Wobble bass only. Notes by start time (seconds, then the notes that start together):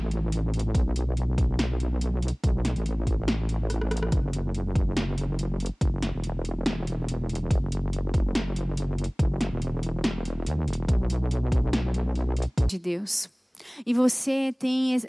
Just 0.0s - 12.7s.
Already playing: A1
0.74 B1
2.43 B1
2.76 A1
4.12 F#1
5.81 F#1
6.14 E1
7.50 F#1
9.19 F#1
9.52 E1
10.46 D#2
10.67 E1
10.88 B1
12.57 B1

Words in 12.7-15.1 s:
de Deus. E você tem